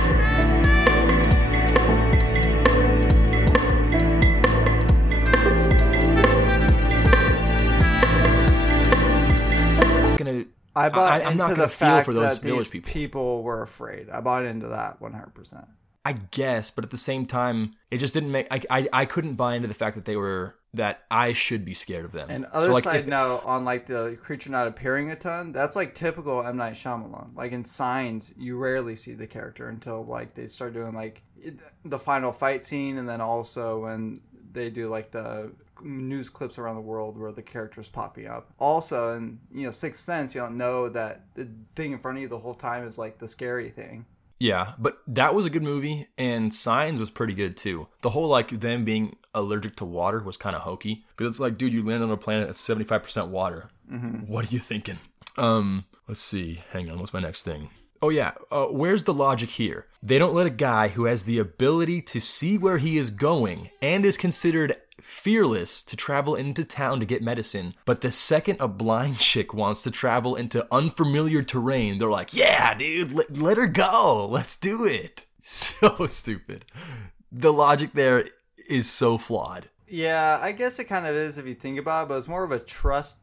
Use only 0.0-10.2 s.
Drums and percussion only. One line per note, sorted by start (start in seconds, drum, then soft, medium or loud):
0.11 kick medium
0.42 closed hi-hat medium
0.64 kick loud
0.64 closed hi-hat medium
0.87 cross-stick loud
0.87 closed hi-hat medium
1.09 cross-stick medium
1.09 claves soft
1.24 closed hi-hat soft
1.31 kick loud
1.31 closed hi-hat medium
1.54 claves soft
1.69 closed hi-hat medium
1.76 cross-stick loud
1.76 closed hi-hat medium
2.13 kick loud
2.13 claves soft
2.20 closed hi-hat medium
2.36 claves medium
2.43 closed hi-hat medium
2.66 cross-stick loud
2.66 closed hi-hat medium
3.03 closed hi-hat soft
3.10 kick loud
3.10 closed hi-hat medium
3.33 claves soft
3.47 kick loud
3.47 closed hi-hat medium
3.55 cross-stick loud
3.55 closed hi-hat medium
3.70 kick medium
3.92 claves soft
4.00 closed hi-hat medium
4.22 kick loud
4.22 closed hi-hat medium
4.22 claves medium
4.44 cross-stick loud
4.44 closed hi-hat medium
4.66 cross-stick medium
4.66 claves soft
4.81 closed hi-hat soft
4.89 kick loud
4.89 closed hi-hat medium
5.11 claves soft
5.26 closed hi-hat medium
5.34 cross-stick loud
5.34 closed hi-hat medium
5.71 kick loud
5.71 claves soft
5.79 closed hi-hat medium
5.93 claves medium
6.01 closed hi-hat medium
6.24 cross-stick loud
6.24 closed hi-hat medium
6.61 closed hi-hat soft
6.68 kick loud
6.68 closed hi-hat medium
6.91 claves soft
7.05 kick loud
7.05 closed hi-hat medium
7.13 cross-stick loud
7.13 closed hi-hat medium
7.28 kick medium
7.58 closed hi-hat medium
7.80 kick loud
7.80 closed hi-hat medium
8.03 cross-stick loud
8.03 closed hi-hat medium
8.25 cross-stick medium
8.25 claves soft
8.40 closed hi-hat soft
8.48 kick loud
8.48 closed hi-hat medium
8.70 claves soft
8.85 closed hi-hat medium
8.92 cross-stick loud
8.92 closed hi-hat medium
9.29 kick loud
9.29 claves soft
9.37 closed hi-hat medium
9.52 claves medium
9.59 closed hi-hat medium
9.82 cross-stick loud
9.82 closed hi-hat medium